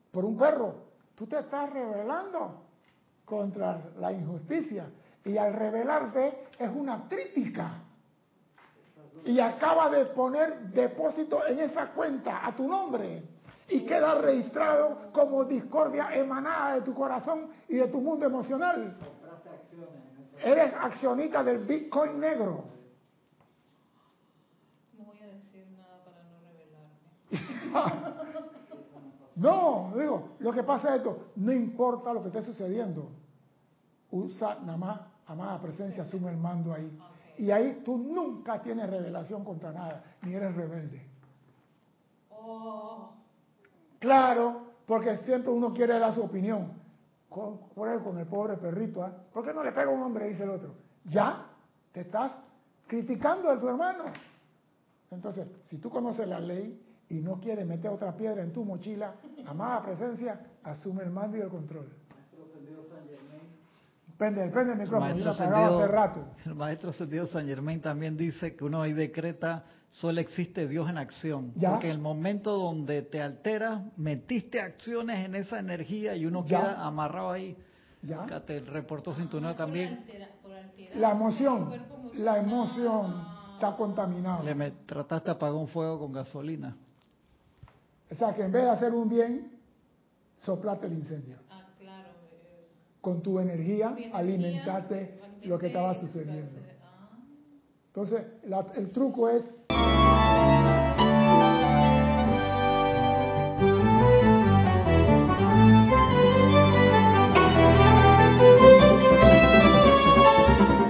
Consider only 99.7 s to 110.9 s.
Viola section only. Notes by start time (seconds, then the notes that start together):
99.74 A#3 E4
100.99 A3 F#4
101.30 B3 E4
101.63 C4 D4
102.27 B3 D4
103.59 G3
103.80 A3
104.01 B3
104.23 A3
104.44 G3
104.65 F#3
104.85 E3
105.07 D3
105.28 F#3
105.38 G3
105.49 A3
105.91 C4
106.12 D3 D4
106.22 G3
106.33 B3
106.44 G3
106.54 D3
106.64 G3
106.75 B3
106.85 G3
106.95 D3
107.05 G3
107.16 B3
107.26 G3
107.35 E3 G4
107.46 G3
107.57 B3
107.67 G3
107.77 E3
107.87 G3
107.96 B3
108.08 G3
108.18 E3
108.28 G3
108.38 B3
108.48 G3
108.59 A3 G4
108.79 E3 C4
108.90 A3 G4
109.10 E3 C4
109.21 A3 G4
109.30 G3 E4
109.42 E3 C4
109.52 A3 G4
109.63 G3 E4
109.73 E3 C4
109.84 A#3 G4
110.05 E3 C#4
110.15 A#3 G4
110.37 E3 C#4
110.47 A#3 G4
110.58 G3 E4
110.68 E3 C#4
110.79 A#3 G4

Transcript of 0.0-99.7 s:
Por un perro. Tú te estás rebelando contra la injusticia. Y al rebelarte es una crítica. Y acaba de poner depósito en esa cuenta a tu nombre. Y queda registrado como discordia emanada de tu corazón y de tu mundo emocional. Eres accionista del Bitcoin negro. No voy a decir nada para no revelarme. No, digo, lo que pasa es esto, no importa lo que esté sucediendo, usa nada más, amada presencia, asume el mando ahí. Y ahí tú nunca tienes revelación contra nada, ni eres rebelde. Oh, Claro, porque siempre uno quiere dar su opinión. Con, con el pobre perrito, ¿ah? ¿por qué no le pega un hombre? Dice el otro. Ya, te estás criticando a tu hermano. Entonces, si tú conoces la ley y no quieres meter otra piedra en tu mochila, amada presencia, asume el mando y el control. Prende, prende el El micrófono, yo maestro, hace rato. el maestro ascendido San Germain también dice que uno ahí decreta, solo existe Dios en acción. Ya. Porque en el momento donde te alteras, metiste acciones en esa energía y uno Ya. queda amarrado ahí. ¿Ya? Acá te reportó Ah, sintonía por también. altera- por alterar La el emoción, la emoción está contaminada. Le me- trataste de apagar un fuego con gasolina. O sea que en vez de hacer un bien, soplate el incendio. Con tu energía energía, alimentaste lo que estaba sucediendo. Entonces, la- el truco es,